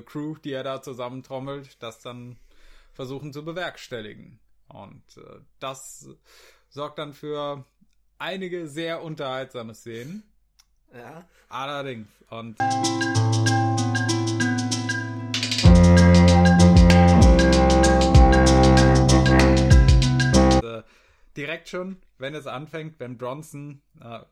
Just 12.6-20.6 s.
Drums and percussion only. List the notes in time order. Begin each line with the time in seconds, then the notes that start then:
12.71 cabasa
12.84 cabasa
13.01 cabasa, claves
13.15 cabasa
13.33 cabasa
13.46 cabasa, claves
13.78 cabasa
13.95 cabasa, claves
14.09 cabasa
14.27 cabasa
14.40 cabasa, claves
14.58 cabasa
14.72 cabasa
14.89 cabasa, claves
15.34 closed hi-hat
15.43 closed hi-hat
15.51 closed hi-hat
15.58 closed hi-hat
15.65 kick, closed hi-hat
15.75 cabasa
15.83 cabasa
15.97 cabasa, claves
16.14 closed hi-hat, cabasa
16.28 closed hi-hat, cabasa
16.45 cabasa, claves
16.60 cabasa
16.76 kick, closed hi-hat, cabasa
16.90 finger snap, closed hi-hat, cabasa, claves
17.08 cabasa
17.21 kick, cabasa
17.39 closed hi-hat, cabasa, claves
17.53 closed hi-hat, cabasa
17.70 closed hi-hat, cabasa
17.83 cabasa, claves
18.01 closed hi-hat, cabasa
18.15 kick, closed hi-hat, cabasa
18.32 cabasa, claves
18.46 cabasa
18.63 closed hi-hat, cabasa
18.77 closed hi-hat, cabasa, claves
18.95 cabasa
19.09 cabasa
19.26 closed hi-hat, claves
19.39 finger snap, closed hi-hat, cabasa
19.57 closed hi-hat, cabasa
19.70 kick, cabasa, claves
19.88 kick, closed hi-hat, cabasa
20.02 closed hi-hat, cabasa
20.20 closed hi-hat, cabasa, claves
20.34 cabasa
20.51 closed hi-hat, cabasa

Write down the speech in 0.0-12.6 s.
Crew, die er da zusammentrommelt, das dann versuchen zu bewerkstelligen. Und äh, das sorgt dann für einige sehr unterhaltsame Szenen. Ja. Allerdings. Und